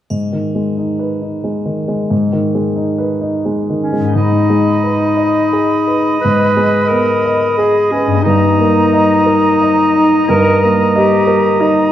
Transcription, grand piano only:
0.10 2.07 G#2 soft
0.32 0.69 D#3 soft
0.55 0.92 G#3 soft
0.77 1.14 D#4 soft
0.99 1.36 B4 soft
1.22 1.58 D#4 soft
1.44 1.80 G#3 soft
1.65 2.02 D#3 soft
1.88 2.24 G#3 soft
2.10 4.13 G#2 soft
2.32 2.68 D#3 soft
2.55 2.91 G#3 soft
2.76 3.13 D#4 soft
2.98 3.36 B4 soft
3.21 3.60 D#4 soft
3.45 3.84 G#3 soft
3.70 4.08 D#3 soft
3.93 4.17 G#3 soft
4.15 6.17 G#2 soft
4.50 5.04 G#3 soft
4.84 5.38 B4 soft
5.17 5.72 D#5 soft
5.53 6.08 G#4 soft
5.87 6.43 B4 soft
6.25 8.22 G#2 soft
6.57 7.11 G#3 soft
6.91 7.45 B3 soft
7.25 7.79 D#5 soft
7.59 8.12 G#4 soft
7.93 8.26 B4 soft
8.26 10.25 G2 soft
8.59 9.13 A#3 soft
8.93 9.46 D#5 soft
9.26 9.80 A#4 soft
9.61 10.15 D#5 soft
9.95 10.49 D#4 soft
10.29 11.92 G2 soft
10.63 11.15 A#3 soft
10.96 11.48 D#5 soft
11.27 11.80 A#4 soft
11.60 11.92 D#5 soft

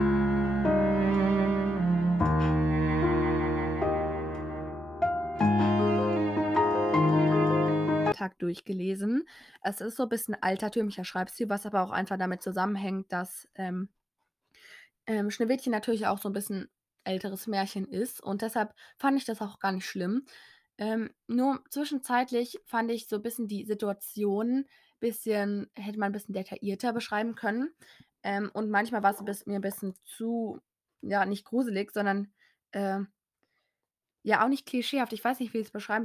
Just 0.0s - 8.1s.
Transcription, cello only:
0.00 0.66 G#3 medium
0.65 1.80 G3 medium
1.79 2.21 F3 soft
2.19 4.60 D#3 medium
5.40 6.18 F4 soft
6.16 6.56 D#4 soft
6.55 7.69 F4 soft
7.68 8.12 D#4 soft

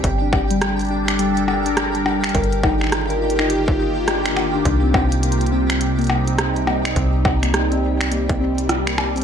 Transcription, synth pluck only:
0.22 0.30 D4 medium
0.50 0.59 G3 medium
0.90 1.04 D4 medium
1.19 1.33 G3 medium
1.66 1.74 D4 medium
1.95 2.03 G3 medium
2.35 2.48 A#4 medium
2.63 2.77 D#4 medium
3.10 3.18 A#4 medium
3.39 3.47 D#4 medium
3.79 3.92 D#4 medium
4.08 4.25 D4 medium
4.25 4.35 D#4 medium
4.37 4.54 D#4 medium
4.54 4.59 D4 medium
4.83 4.92 C4 medium
5.23 5.40 A#3 medium
5.52 5.65 C4 medium
5.99 6.09 A#3 medium
6.27 6.36 C4 medium
6.67 6.84 A#3 medium
6.96 7.10 C4 medium
7.43 7.53 A#3 medium
7.72 7.80 C4 medium
8.12 8.29 A#3 medium
8.40 8.54 C4 medium
8.87 8.98 A#3 medium
9.16 9.23 C4 medium

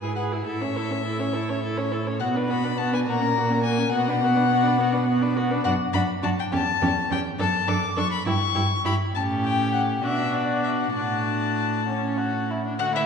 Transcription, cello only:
0.00 0.46 G#2 soft
0.47 2.22 A2 soft
2.20 3.08 B2 medium
3.07 3.93 A#2 medium
3.93 5.62 B2 medium
5.65 5.73 F#2 medium
5.93 6.01 F#2 medium
6.23 6.31 F#2 medium
6.53 6.61 E2 medium
6.82 6.90 E2 medium
7.10 7.18 E2 medium
7.39 7.47 F#2 medium
7.68 7.76 F#2 medium
7.97 8.05 F#2 medium
8.26 8.34 G2 medium
8.55 8.63 G2 medium
8.84 8.92 G2 medium
9.13 9.99 A2 medium
10.03 10.93 B2 medium
10.95 12.57 A2 medium
12.81 13.05 D3 medium

